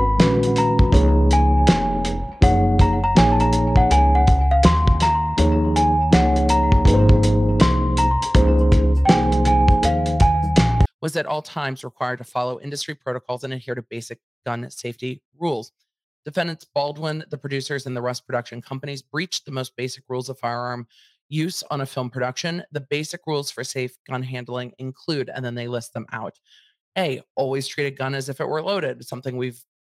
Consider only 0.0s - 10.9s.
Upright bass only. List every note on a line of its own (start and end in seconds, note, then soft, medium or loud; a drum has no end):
0.00 0.16 G#1 loud
0.20 0.90 A#1 medium
0.93 1.64 C#2 loud
1.68 2.25 F1 medium
2.29 muted upright bass stroke soft
2.42 3.13 F#1 loud
3.17 3.87 A#1 medium
3.91 4.61 C#2 medium
4.65 5.35 D#2 medium
5.38 6.09 D#2 loud
6.13 6.87 C#2 medium
6.85 7.56 G#1 loud
7.61 8.18 C2 medium
8.21 muted upright bass stroke soft
8.35 9.05 C#2 loud
9.09 9.66 C2 medium
9.68 muted upright bass stroke soft
9.83 10.53 D#2 medium
10.57 10.86 A#1 medium